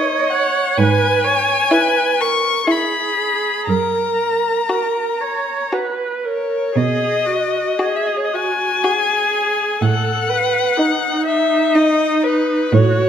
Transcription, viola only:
Already playing: C#5
0.78 B4
1.24 C#5
1.72 B4
2.20 A#4
2.69 G#4
3.69 A#4
4.70 A#4
5.21 C#5
5.73 B4
6.24 A#4
6.75 G#4
7.26 F#4
7.79 G#4
8.33 F#4
8.83 G#4
9.81 A4
10.29 B4
10.77 D#4
12.72 F#4

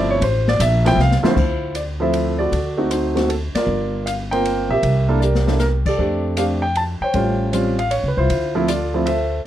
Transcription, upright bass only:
Already playing: G1
0.21 A1
0.60 A#1
0.97 C2
1.22 muted upright bass stroke
1.37 D2
2.52 D2
3.55 muted upright bass stroke
3.67 G1
4.69 A#1
4.83 C2
5.99 F2
7.01 muted upright bass stroke
7.14 A1
8.04 C#2
8.17 C2
8.30 D2

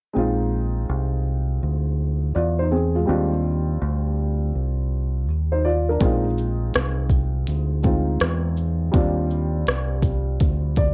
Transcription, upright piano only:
0.13 G#3 C4 D#4
0.18 F4
2.35 F4 D5
2.59 D#4 C5
2.71 C4 G#4
2.95 G#3 F4
3.06 G3 C4 D4
3.10 F4
5.52 D#4 C5
5.65 F4 D5
5.89 D4 A#4
5.99 G#3 C4 D#4
6.04 F4
7.83 G#3 C4 D#4 F4
8.92 G3 C4 D4
8.96 F4
10.78 D5

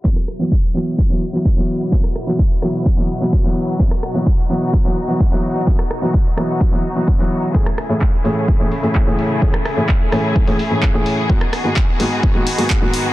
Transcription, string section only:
0.04 B2 F#3 E4 F#4
3.80 D#4
7.54 C#3 A3 E4 G#4
11.29 D#3 B3 F#4

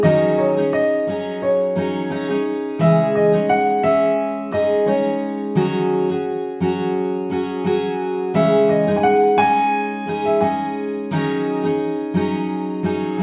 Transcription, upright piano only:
0.03 D#5
0.38 C#5
0.73 D#5
1.42 C#5
2.81 E5
3.15 D#5
3.49 F#5
3.83 E5
4.52 D#5
4.86 C#5
8.35 E5
8.69 D#5
8.96 G#5
9.03 F#5
9.38 G#5
10.25 E5
10.41 G#5

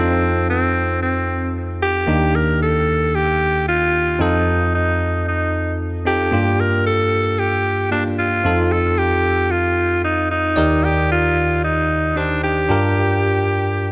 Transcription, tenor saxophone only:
Already playing: C4
0.49 C4
1.02 C4
1.82 G4
2.35 A#4
2.62 A4
3.15 G4
3.68 F4
4.21 D#4
4.74 D#4
5.28 D#4
6.07 G4
6.60 A#4
6.86 A4
7.39 G4
7.92 D4
8.18 F4
8.72 A4
8.98 G4
9.51 F4
10.04 D#4
10.31 D#4
10.84 G4
11.11 F4
11.64 D#4
12.17 D4
12.43 G4

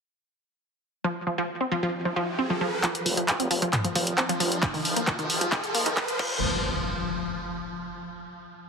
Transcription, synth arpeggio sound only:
1.04 F3
1.27 F3
1.38 F3
1.61 C4
1.72 F3
1.83 F3
2.05 F3
2.16 F3
2.39 C4
2.50 F3
2.61 F3
2.83 F3
3.06 F3
3.17 F3
3.40 C4
3.51 F3
3.62 F3
3.84 F3
3.95 F3
4.18 C4
4.29 F3
4.40 F3
4.63 F3
4.74 D#3
4.96 A#3
5.07 D#3
5.19 D#3
5.41 F3
5.52 D#3
5.74 A#3
5.86 D#3
5.97 D#3
6.19 F3

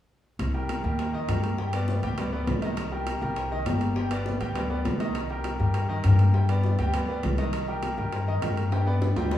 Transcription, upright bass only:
0.39 C2
0.84 D#2
1.28 G2
2.03 D2
2.47 C2
3.22 C2
3.66 G1
4.40 D2
4.85 C2
5.59 G2
6.04 G2
6.79 D2
7.24 C2
7.98 G2
8.42 G2
9.16 D2

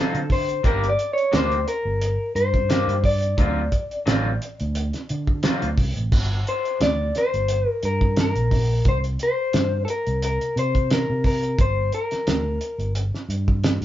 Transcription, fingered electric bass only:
0.14 D3
0.64 G1
1.33 D2
1.85 G1
2.35 G2
2.88 G2
3.38 D2
4.06 A1
4.61 D2
5.10 D3
5.63 D2
5.78 C2
5.97 A1
6.12 G1
6.80 D2
7.34 G1
7.83 G2
8.35 A#1
8.86 C2
9.54 G2
10.07 C2
10.56 C3
11.10 C3
11.59 G1
12.27 D2
12.78 G1
13.29 G2
13.81 G2

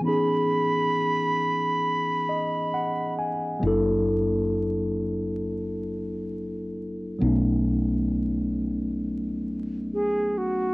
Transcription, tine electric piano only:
0.00 E3 B3 C#4
0.06 D#4 G#4
2.29 D#5
2.74 F#5
3.19 G#5
3.59 F#3 A#3 D4
3.65 E4 A4
7.19 F#3 B3 C#4
7.24 A3 D#4

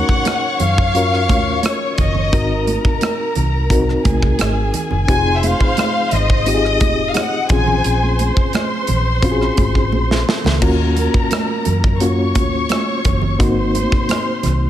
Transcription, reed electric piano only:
Already playing: C#4 D#4 F#4 A#4
0.95 C#4 F4 F#4 A#4
2.32 C4 D#4 F#4 A#4
3.70 C4 D#4 F#4 A#4
5.08 C4 D#4 F4 G4
6.46 C4 D#4 F4 G4
6.54 G#4
7.50 C4 C#4 F4 G#4
9.23 C4 C#4 F4 F#4
9.31 G#4
10.61 A#3 C#4 F4 F#4
12.00 A#3 C#4 F4 F#4
13.39 A#3 C4 D#4 F#4

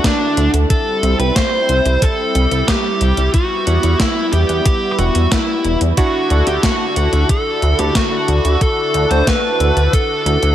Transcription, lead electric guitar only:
0.05 D4
0.70 A4
1.20 B4
1.36 C5
2.03 A4
2.68 G4
3.34 F#4
4.00 E4
4.33 G4
4.66 G4
4.92 G4
4.99 F#4
5.32 E4
5.99 F#4
6.48 G4
6.64 F#4
7.30 A4
7.80 G4
7.96 F#4
8.62 A4
9.11 C5
9.28 B4
9.94 A4

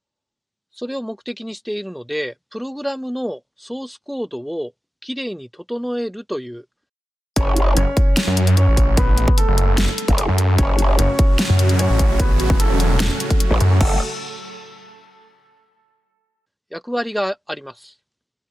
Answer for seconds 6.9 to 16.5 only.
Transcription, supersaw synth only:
10.59 A2 C#3 F#3 C#4 F#4
13.81 C#3 F#3 A3 F#4 A4

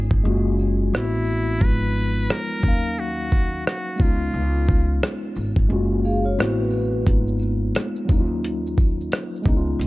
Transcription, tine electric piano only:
Already playing: G#3 B3 C#4 D#4 F4
0.24 G#3 A#3 C#4 F4
0.28 F#4
0.93 A3 B3 C4 E4 F#4
1.60 F3 G#3 B3 D#4
1.65 F4
2.60 F#3 A#3
2.64 C#4 D#4
2.68 F5
3.96 G#3 B3
4.00 C#4 D#4
4.05 F4
5.69 G#3 A3 C#4 F4
5.73 A#3 F#4
6.37 A3 B3 C4 E4
6.41 F#4
7.05 G#3 A#3 B3 D#4
7.09 F4
8.05 F#3 A#3
8.10 C#4 D#4
8.14 E4
8.20 F4
9.42 G#3 B3
9.46 C#4 D#4
9.50 E4
9.57 F4

